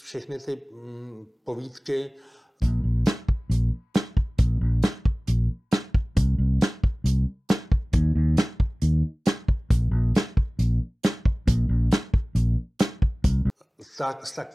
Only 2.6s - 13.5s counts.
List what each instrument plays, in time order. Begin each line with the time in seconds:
2.62 fingered electric bass A#1, kick, closed hi-hat
2.84 fingered electric bass A#1
3.06 snare, closed hi-hat
3.28 kick
3.50 fingered electric bass A#1, closed hi-hat
3.94 snare, closed hi-hat
4.17 kick
4.38 fingered electric bass A#1, kick, closed hi-hat
4.61 fingered electric bass A#1
4.82 snare, closed hi-hat
5.05 kick
5.27 fingered electric bass A#1, closed hi-hat
5.71 snare, closed hi-hat
5.94 kick
6.17 fingered electric bass C2, kick, closed hi-hat
6.38 fingered electric bass C2
6.61 snare, closed hi-hat
6.84 kick
7.04 fingered electric bass C2, closed hi-hat
7.49 snare, closed hi-hat
7.72 kick
7.93 fingered electric bass D#2, kick, closed hi-hat
8.15 fingered electric bass D#2
8.37 snare, closed hi-hat
8.60 kick
8.82 fingered electric bass D#2, closed hi-hat
9.26 snare, closed hi-hat
9.48 kick
9.70 fingered electric bass A#1, kick, closed hi-hat
9.91 fingered electric bass A#1
10.15 snare, closed hi-hat
10.37 kick
10.59 fingered electric bass A#1, closed hi-hat
11.03 snare, closed hi-hat
11.25 kick
11.47 fingered electric bass A#1, kick, closed hi-hat
11.69 fingered electric bass A#1
11.91 snare, closed hi-hat
12.14 kick
12.35 fingered electric bass A#1, closed hi-hat
12.79 snare, closed hi-hat
13.02 kick
13.24 fingered electric bass C2, kick, closed hi-hat
13.45 fingered electric bass C2